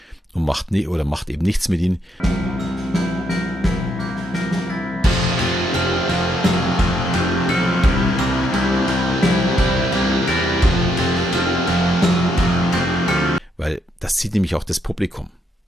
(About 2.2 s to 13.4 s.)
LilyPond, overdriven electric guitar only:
\new Staff \with { instrumentName = "Overdriven electric guitar" } { \clef bass \time 4/4 \key f \major \tempo 4 = 86 r1 | <f, c f>8 <f, c f>8 <f, c f>8 <f, c f>8 <f, c f>8 <f, c f>8 <f, c f>8 <f, c f>8 | <c g c'>8 <c g c'>8 <c g c'>8 <c g c'>8 <c g c'>8 <c g c'>8 <c g c'>8 <c g c'>8 | <f, c f>8 <f, c f>8 <f, c f>8 <f, c f>8 <f, c f>8 <f, c f>8 <f, c f>8 <f, c f>8 | }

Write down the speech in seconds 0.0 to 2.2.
und macht nie, oder macht eben nichts mit ihnen,